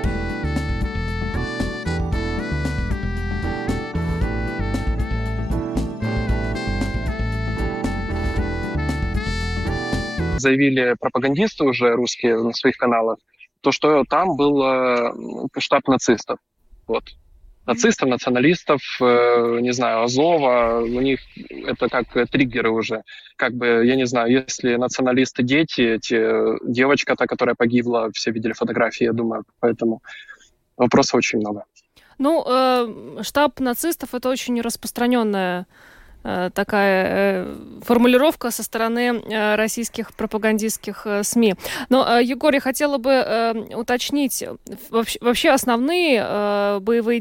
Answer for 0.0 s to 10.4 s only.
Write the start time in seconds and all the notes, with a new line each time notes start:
0.03 E1 B2 E3 G3 A3 D4 F#4 G4 B4 F#5 A5 D6, kick, crash
0.29 G3 A3 D4 F#4, closed hi-hat
0.43 D2 A4, muted clean electric guitar stroke, snare
0.56 snare, closed hi-hat
0.69 E1, muted clean electric guitar stroke, kick
0.81 G3 A3 D4 F#4 A4, kick, closed hi-hat
0.95 E1
1.08 muted clean electric guitar stroke, closed hi-hat
1.21 G3 A3 D4 F#4
1.34 E1 B2 E3 A3 D4 F#4 D5, closed hi-hat
1.47 muted clean electric guitar stroke
1.59 E1 G3 A3 D4 F#4, snare, closed hi-hat
1.73 A3 D4 F#4, muted fretless electric bass stroke
1.85 E2 B2 E3 A3 D4 G4 B4, muted clean electric guitar stroke, closed hi-hat
1.99 muted clean electric guitar stroke, kick
2.12 E1 B2 E3 A3 D4 E4 A4, kick, closed hi-hat
2.37 G3 A3 D4 F#4 B4, closed hi-hat
2.51 D2, muted clean electric guitar stroke
2.65 snare, closed hi-hat
2.78 E1, muted clean electric guitar stroke, kick
2.90 G3 A3 D4 F#4 G4, kick, closed hi-hat
3.03 E1, muted clean electric guitar stroke
3.17 muted clean electric guitar stroke, closed hi-hat
3.31 G3 A3 D4 F#4
3.42 E1 B2 E3 A3 D4 G4, closed hi-hat
3.57 muted clean electric guitar stroke
3.68 E1 G3 A3 D4 F#4 A4, snare, closed hi-hat
3.81 A3 D4 F#4, muted fretless electric bass stroke
3.93 E2 B2 E3 A3 D4 E4 A4, muted clean electric guitar stroke, open hi-hat
4.09 muted clean electric guitar stroke, kick
4.19 A1 B2 E3 A3 C4 G4 B4 E5 G5, kick, closed hi-hat
4.23 D4 G4
4.47 E3 A3 C4 G4, closed hi-hat
4.59 G1 A4
4.74 snare, closed hi-hat
4.86 A1, muted clean electric guitar stroke, kick
4.97 E3 A3 C4 G4 A4, kick, closed hi-hat
5.11 A1, muted clean electric guitar stroke
5.26 muted clean electric guitar stroke, closed hi-hat
5.39 E3 A3 C4 G4
5.50 A1 B2 E3 A3 D4 E4, muted clean electric guitar stroke, closed hi-hat
5.63 muted fretless electric bass stroke, muted clean electric guitar stroke
5.75 A1 E3 A3 C4 G4, snare, closed hi-hat
5.90 C4 G4, muted fretless electric bass stroke
6.01 A2 B2 E3 C5, muted clean electric guitar stroke, closed hi-hat
6.05 A3 D4 G4
6.16 muted clean electric guitar stroke, kick
6.27 A1 B2 E3 A3 D4 G4 B4, kick, closed hi-hat
6.43 snare
6.54 E3 A3 C4 G4 C5, closed hi-hat
6.67 G1
6.81 snare, closed hi-hat
6.94 A1, muted clean electric guitar stroke, kick
7.06 E3 A3 C4 G4 A4, kick, closed hi-hat
7.19 A1, muted clean electric guitar stroke
7.32 muted clean electric guitar stroke, closed hi-hat
7.47 E3 A3 C4 G4
7.57 A1 B2 E3 A3 D4 G4, muted clean electric guitar stroke, closed hi-hat
7.72 muted fretless electric bass stroke, muted clean electric guitar stroke
7.84 F#1 E3 A3 C4 G4 A4, snare, closed hi-hat
7.98 A3 C4 G4
8.08 E1 B2 E3 A3 D4 G4, open hi-hat
8.14 A4
8.24 muted clean electric guitar stroke, kick, snare
8.34 E1 B2 E3 G3 A3 D4 G4 F#5 D6, kick, closed hi-hat
8.38 A3 D4 F#4 B4
8.63 G3 A3 D4 F#4, closed hi-hat
8.75 D2 A4, muted clean electric guitar stroke
8.89 snare, closed hi-hat
9.02 E1, muted clean electric guitar stroke, kick
9.14 G3 A3 D4 F#4 A4, kick, closed hi-hat
9.26 E1, muted clean electric guitar stroke
9.40 muted clean electric guitar stroke, closed hi-hat
9.57 G3 A3 D4 F#4
9.65 E1 B2 E3 A3 D4 G4, closed hi-hat
9.69 D5
9.80 muted fretless electric bass stroke, muted clean electric guitar stroke
9.92 E1 G3 A3, snare, closed hi-hat
9.97 D4 F#4
10.09 A3 D4 F#4
10.18 E2 B2 E3 A3 D4 F#4 B4, closed hi-hat
10.32 muted clean electric guitar stroke, kick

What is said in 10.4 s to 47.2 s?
заявили пропагандисты уже русские на своих каналах, то что там был э, штаб нацистов, вот. Нацистов, националистов, э, не знаю, Азова, у них это как триггеры уже. Как бы, я не знаю, если националисты дети, эти, девочка та, которая погибла, все видели фотографии, я думаю, поэтому вопросов очень много. Ну, э, штаб нацистов это очень распространенная э, такая э, формулировка со стороны э, российских пропагандистских э, СМИ. Но, э, Егор, я хотела бы э, уточнить, вообще, основные э, боевые